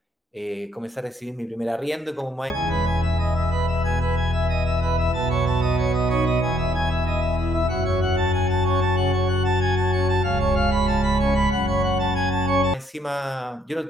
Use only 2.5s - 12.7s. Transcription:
<<
  \new Staff \with { instrumentName = "Pipe organ" } { \time 4/4 \key e \major \tempo 4 = 94 gis''16 b'16 gis''16 e''16 dis''16 e''16 b'16 e''16 gis''16 b'16 gis''16 e''16 dis''16 e''16 b'16 e''16 | a''16 cis''16 a''16 dis''16 cis''16 dis''16 cis''16 dis''16 gis''16 e''16 gis''16 e''16 dis''16 e''16 e'16 e''16 | fis''16 cis''16 fis''16 a''16 gis''16 a''16 cis''16 a''16 fis''16 cis''16 fis''16 a''16 gis''16 a''16 cis''16 a''16 | eis''16 cis''16 eis''16 b''16 a''16 b''16 cis''16 b''16 fis''16 cis''16 fis''16 a''16 gis''16 a''16 cis''16 a''16 | }
  \new Staff \with { instrumentName = "Pipe organ" } { \clef bass \time 4/4 \key e \major << { e,2 b,16 r4. r16 | b,4. dis'16 r16 e,2 | fis,4. cis'16 r16 cis16 r4 r16 cis'16 r16 | cis,4. cis'16 r16 fis,4. cis'16 r16 | } \\ { e,,1 | b,,2 e,,2 | fis,,1 | cis,,2 fis,,2 | } >> }
>>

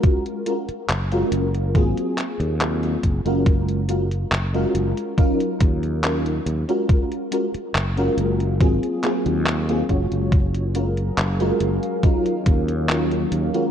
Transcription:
<<
  \new Staff \with { instrumentName = "FM electric piano" } { \time 4/4 \key ges \lydian \tempo 4 = 70 <aes des' f' ges' bes'>8 <aes des' f' ges' bes'>16 r8 <aes des' f' ges' bes'>8. <ges bes c' f' aes'>4 <ges bes c' f' aes'>8. <aes des' f' ges' bes'>16~ | <aes des' f' ges' bes'>8 <aes des' f' ges' bes'>16 r8 <aes des' f' ges' bes'>8. <ges des' ees' f' bes'>4 <ges des' ees' f' bes'>8. <aes des' f' ges' bes'>16~ | <aes des' f' ges' bes'>8 <aes des' f' ges' bes'>16 r8 <aes des' f' ges' bes'>8. <ges bes c' f' aes'>8 <ges bes c' f' aes'>8. <ges bes c' f' aes'>16 <aes des' f' ges' des''>8~ | <aes des' f' ges' des''>8 <aes des' f' ges' bes'>16 r8 <aes des' f' ges' bes'>8. <ges des' ees' f' bes'>4 <ges des' ees' f' bes'>8. <aes des' f' ges' bes'>16 | }
  \new Staff \with { instrumentName = "Ambient pad" } { \time 4/4 \key ges \lydian << { r1 | r1 | r1 | f''1 | } \\ { r1 | r1 | r1 | <ges des' aes' bes'>2 <ees ges bes>2 | } >> }
  \new Staff \with { instrumentName = "Fretless electric bass" } { \clef bass \time 4/4 \key ges \lydian r4 ges,,8 ges,,8 aes,,16 r8 ees,8. ges,,16 ges,,16~ | ges,,4 ges,,8 ges,,16 r8. ees,4 ees,16 r16 | r4 ges,,8 ges,,8 aes,,16 r8 ees,8. ges,,16 ges,,16~ | ges,,4 ges,,8 ges,,16 r8. ees,4 ees,16 r16 | }
  \new DrumStaff \with { instrumentName = "Drums" } \drummode { \time 4/4 <hh bd>16 hh16 hh16 hh16 <hc hh>16 hh16 hh16 hh16 <hh bd>16 hh16 <hc hh>16 hh16 <hc hh>16 hh16 <hh bd>16 hh16 | <hh bd>16 hh16 hh16 hh16 <hc hh>16 hh16 hh16 hh16 <hh bd>16 hh16 <hh bd>16 hh16 <hc hh>16 hh16 hh16 hh16 | <hh bd>16 hh16 hh16 hh16 <hc hh>16 hh16 hh16 hh16 <hh bd>16 hh16 <hc hh>16 hh16 <hc hh>16 hh16 <hh bd>16 hh16 | <hh bd>16 hh16 hh16 hh16 <hc hh>16 hh16 hh16 hh16 <hh bd>16 hh16 <hh bd>16 hh16 <hc hh>16 hh16 hh16 hh16 | }
>>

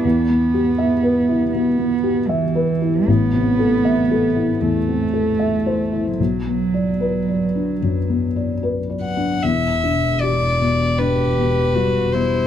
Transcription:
<<
  \new Staff \with { instrumentName = "Violin" } { \time 4/4 \key e \minor \tempo 4 = 77 r1 | r1 | r2. r8 fis''8 | e''4 d''4 b'4. c''8 | }
  \new Staff \with { instrumentName = "Felt piano" } { \time 4/4 \key e \minor \tuplet 3/2 { <e, e'>8 b8 g'8 e''8 b'8 e'8 b,8 b8 g'8 e''8 b'8 e'8 } | \tuplet 3/2 { a,,8 c8 a'8 e''8 a'8 e'8 e,8 c'8 a'8 e''8 c''8 e'8 } | \tuplet 3/2 { b,,8 b8 d''8 b'8 d''8 d'8 fis,8 b8 d''8 b'8 d''8 d'8 } | e,8 d'8 g'8 b,8 d'8 b,8 g8 b,8 | }
  \new Staff \with { instrumentName = "Cello" } { \time 4/4 \key e \minor b2 b4 e4 | b2 a2 | fis2. r4 | r2 g'4 fis'8 e'8 | }
  \new Staff \with { instrumentName = "Double bass" } { \clef bass \time 4/4 \key e \minor r1 | r1 | r1 | e,,1 | }
>>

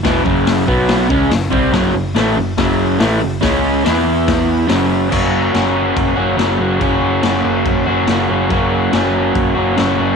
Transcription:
<<
  \new Staff \with { instrumentName = "Overdriven electric guitar" } { \clef bass \time 4/4 \key fis \mixolydian \tempo 4 = 142 <e, b, e>8 <fis, cis fis>4 <b, fis b>4 <cis gis cis'>8 <fis, cis>8 <bis, g bis>8 | <fis, cis fis>8 <fis, cis>8 <a, e a>8 <fis, cis>8 <fis, cis fis>4 <a, e a>8 <fis, cis>8 | <cis gis cis'>4 <e b e'>2 <fis, cis fis>4 | <fis, cis fis ais cis' fis'>4 <fis ais cis' fis'>4. <fis ais cis' fis'>8 <fis, cis fis ais cis' fis'>8 <fis ais cis' fis'>8 |
<fis, cis fis ais cis' fis'>4 <fis ais cis' fis'>4. <fis ais cis' fis'>8 <fis, cis fis ais cis' fis'>8 <fis ais cis' fis'>8 | <fis, cis fis ais cis' fis'>4 <fis ais cis' fis'>4. <fis ais cis' fis'>8 <fis, cis fis ais cis' fis'>8 <fis ais cis' fis'>8 | }
  \new Staff \with { instrumentName = "Picked electric bass" } { \clef bass \time 4/4 \key fis \mixolydian e,,8 fis,,4 b,,4 cis,8 fis,,8 bis,,8 | fis,,8 fis,,8 a,,8 fis,,8 fis,,4 a,,8 fis,,8 | cis,4 e,2 fis,,4 | fis,,4 fis,,4 fis,,8 fis,,8 fis,,8 fis,,8 |
fis,,8 fis,,8 fis,,8 fis,,8 fis,,8 fis,,8 fis,,8 fis,,8 | fis,,4 fis,,4 fis,,8 fis,,8 fis,,8 fis,,8 | }
  \new DrumStaff \with { instrumentName = "Drums" } \drummode { \time 4/4 <hho bd sn>8 bd8 <hho sn>8 bd8 <hho sn>8 bd8 <hho sn>8 bd8 | <hho bd sn>4 <hho sn>4 <hho bd sn>4 <hho sn>4 | <hho bd sn>4 <hho sn>4 <hho bd sn>4 <hho sn>4 | <cymc bd>4 <cymc sn>4 <cymc bd>4 <cymc sn>4 |
<cymc bd>4 <cymc sn>4 <cymc bd>4 <cymc sn>4 | <cymc bd>4 <cymc sn>4 <cymc bd>4 <cymc sn>4 | }
>>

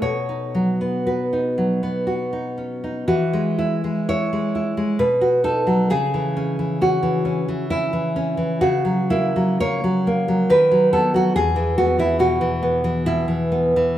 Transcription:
\new Staff \with { instrumentName = "Nylon-string guitar" } { \time 3/4 \key e \major \tempo 4 = 66 << { cis''4 b'4 r4 | fis'8 e'8 cis''4 b'8 a'8 | gis'4 fis'4 e'4 | fis'8 e'8 cis''4 b'8 a'16 fis'16 |
gis'8 fis'16 e'16 fis'4 e'4 | } \\ { b,16 dis'16 fis16 b16 fis'16 dis'16 fis16 b16 fis'16 dis'16 cis'16 dis'16 | e16 gis8 gis16 e'16 gis16 e'16 gis16 b,16 fis'16 dis'16 fis16 | cis16 e16 cis'16 e16 cis'16 e16 cis'16 e16 cis'16 e16 cis'16 e16 | cis16 fis16 ais16 fis16 ais16 fis16 ais16 fis16 dis16 fis16 b16 fis16 |
e,16 e16 b16 e16 b,16 e16 b16 e16 b,16 e16 b16 e16 | } >> }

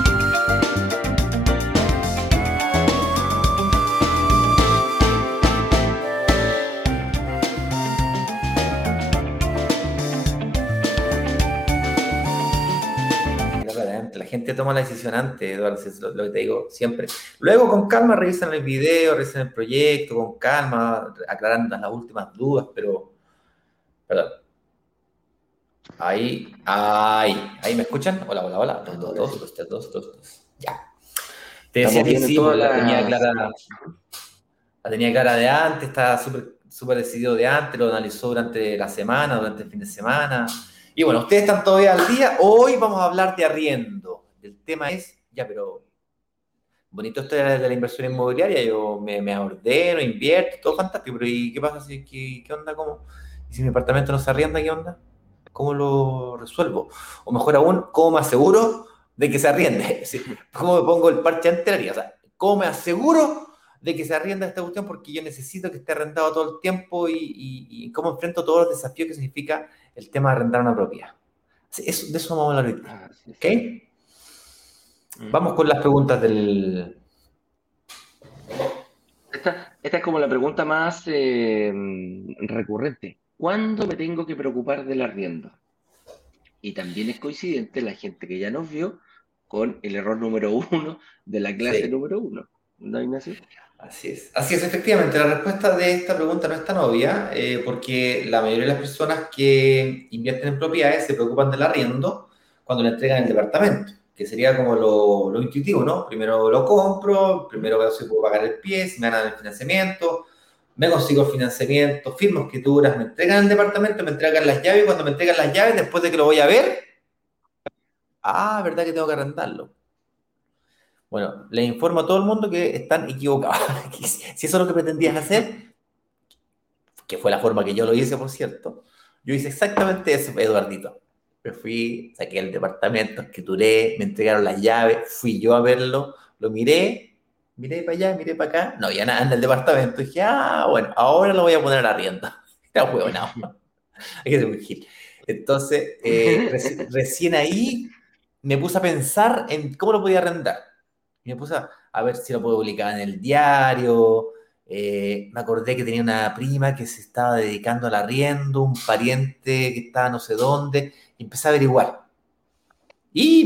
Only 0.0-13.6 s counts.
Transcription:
<<
  \new Staff \with { instrumentName = "Flute" } { \time 4/4 \key d \minor \tempo 4 = 106 f'''4.~ f'''16 r4 r16 f''4 | fis''4 cis'''8 d'''2~ d'''8~ | d'''2~ d'''8 d''4. | g''16. g''32 f''4 bes''4 gis''4 ges''8 |
f''8 e''4. r8 d''4. | g''8 fis''4 bes''4 a''4 g''16. r32 | }
  \new Staff \with { instrumentName = "Grand piano" } { \time 4/4 \key d \minor <d' f' g' bes' f''>8. <d' f' g' bes' f''>8. <d' f' g' bes' e''>8. r16 <d' f' g' bes' d''>8 <c' f' g' a' ees''>8. r16 | <d' e' gis' b' e''>8. <d' e' gis' b' e''>8. <d' e' fis' gis' b' e''>8. r16 <d' e' gis' b' e''>8 <d' e' gis' b' e''>8. r16 | <c' e' g' a' e''>8 r16 <c' e' g' a' g''>8 r16 <c' e' g' a' e''>8 <c' e' g' a' e''>8 r8 <cis' e' g' a' e''>8 r8 | <c' f' g' bes' f''>8. <c' f' g' bes' f''>8. <c' f' g' bes' e'' f''>4. <des' f' ges' bes' ees''>16 <des' f' ges' bes' ees''>8. |
<c' e' f' a' d''>8. <c' e' f' a' d''>8. <c' e' f' a' d''>4. r16 <c' e' f' a' d''>16 <c' d' fis' a' d''>8~ | <c' d' fis' a' d''>8 r16 <c' d' fis' a' d''>8. <a c' d' fis' d''>4. r16 <c' d' fis' a' d''>8. | }
  \new Staff \with { instrumentName = "Clean electric guitar" } { \time 4/4 \key d \minor g'16 r16 f'16 r16 d'16 r8 c'16 r16 bes16 c'16 r16 a16 r8 c'16 | e'16 r16 d'16 r16 c'16 r8 gis16 r16 g16 gis16 r8. g16 gis16 | r1 | c'16 r16 d'16 r16 c'16 r8 a16 r16 g16 a16 r8. a16 bes16 |
d'16 r16 f'16 r16 d'16 r8 c'16 r16 a16 c'16 r16 a16 r8 c'16 | d'16 r16 d'16 r16 c'16 r8 a16 r16 fis16 a16 r8. a16 c'16 | }
  \new Staff \with { instrumentName = "Horn section" } { \time 4/4 \key d \minor <bes d' g' d''>2~ <bes d' g' d''>8 r8 <a c' g' c''>8 r8 | <gis cis' e' cis''>2~ <gis cis' e' cis''>8 r8 <gis b e' b'>8 r8 | <e a c' a'>8 r16 <e a c' a'>8 r16 <e a c' a'>8 <e a c' a'>8 r8 <e g cis' g'>8 r8 | r1 |
r1 | r1 | }
  \new Staff \with { instrumentName = "Fretless electric bass" } { \clef bass \time 4/4 \key d \minor g,,8 r16 g,,16 r16 g,16 r16 g,,16 bes,,8 bes,,8 f,,8 f,,8 | e,,8 r16 e,16 e,,8 fis,,8 e,,8 r8 e,,8 bes,,8 | a,,8 r16 a,,8 r16 a,,8 a,,8 r8 a,,8 r8 | c,8 c,8 r16 c,16 c8 c8 r16 c,16 ees,16 des,16 e,16 ees,16 |
d,8 d,8 r16 d,16 d8 d8 r16 a,16 r8 d,8~ | d,8 d,8 r16 d,16 d8 d8 r16 c16 r16 d,16 a,,16 gis,,16 | }
  \new DrumStaff \with { instrumentName = "Drums" } \drummode { \time 4/4 <hh bd>16 hh16 hh16 hh16 sn16 hh16 hh16 hh16 <hh bd>16 hh16 <hh bd>16 hh16 sn16 <hh bd>16 hho16 <hh sn>16 | <hh bd>16 hh16 hh16 <hh sn>16 sn16 hh16 hh16 hh16 <hh bd>16 hh16 <hh bd>16 hh16 sn16 hh16 <hho bd>16 hh16 | <cymc bd sn>8. <bd sn>16 r8 <bd sn>8 <bd sn>4 <cymc bd sn>4 | <hh bd>8 <hh bd>8 <hh sn>8 hho8 <hh bd>16 sn16 hh16 sn16 <hh sn>8 hh16 sn16 |
<hh bd>8 <hh bd>16 sn16 <hh sn>8 hho8 <hh bd>8 <hh bd>8 <hh sn>16 bd16 hh16 sn16 | <hh bd>8 <hh bd>16 sn16 <hh sn>8 hho8 <hh bd>16 sn16 hh16 sn16 <hh sn>8 hh8 | }
>>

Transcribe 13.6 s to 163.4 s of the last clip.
clara de antes. La gente toma la decisión antes, Eduardo, es lo, que te digo siempre. Luego, con calma, revisan el video, revisan el proyecto, con calma, aclarando las últimas dudas, pero. Perdón. Ahí, ahí, ahí me escuchan. Hola, hola, hola. Dos, dos, dos, dos, dos, dos, dos. Ya. Te decía que sí, la, la, tenía clara, la tenía clara de antes, estaba súper súper decidido de antes, lo analizó durante la semana, durante el fin de semana. Y bueno, ustedes están todavía al día. Hoy vamos a hablar de arriendo. El tema es, ya, pero bonito esto de la, inversión inmobiliaria, yo me, me, ordeno, invierto, todo fantástico, pero ¿y qué pasa si, qué, qué onda? ¿Cómo? ¿Y si mi apartamento no se arrienda, qué onda? ¿Cómo lo resuelvo? O mejor aún, ¿cómo me aseguro de que se arriende. ¿Cómo me pongo el parche anterior? O sea, ¿cómo me aseguro de que se arrienda esta cuestión? Porque yo necesito que esté arrendado todo el tiempo y, cómo enfrento todos los desafíos que significa el tema de arrendar una propiedad. Eso, de eso vamos a hablar ahorita. Ah, ¿Ok? Mm. Vamos con las preguntas del... Esta, esta es como la pregunta más eh, recurrente. ¿Cuándo me tengo que preocupar del arriendo? Y también es coincidente la gente que ya nos vio con el error número uno de la clase número uno. ¿No, Ignacio? Así es. Así es, efectivamente. La respuesta de esta pregunta no es tan obvia, eh, porque la mayoría de las personas que invierten en propiedades se preocupan del arriendo cuando le entregan el departamento, que sería como lo, lo intuitivo, ¿no? Primero lo compro, primero veo si puedo pagar el pie, si me dan el financiamiento, me consigo financiamiento, firmo escrituras, me entregan el departamento, me entregan las llaves, cuando me entregan las llaves, después de que lo voy a ver, ah, verdad que tengo que arrendarlo. Bueno, le informo a todo el mundo que están equivocados. si eso es lo que pretendías hacer, que fue la forma que yo lo hice, por cierto, yo hice exactamente eso, Eduardito. Me fui, saqué el departamento, escrituré, me entregaron las llaves, fui yo a verlo, lo miré, miré para allá, miré para acá, no había nada en el departamento. dije, ah, bueno, ahora lo voy a poner a la rienda. Huevonado. Hay que ser. Entonces, eh, recién ahí me puse a pensar en cómo lo podía arrendar. Me puse a, ver si lo puedo publicar en el diario. Eh, me acordé que tenía una prima que se estaba dedicando al arriendo, un pariente que estaba no sé dónde, y empecé a averiguar. Y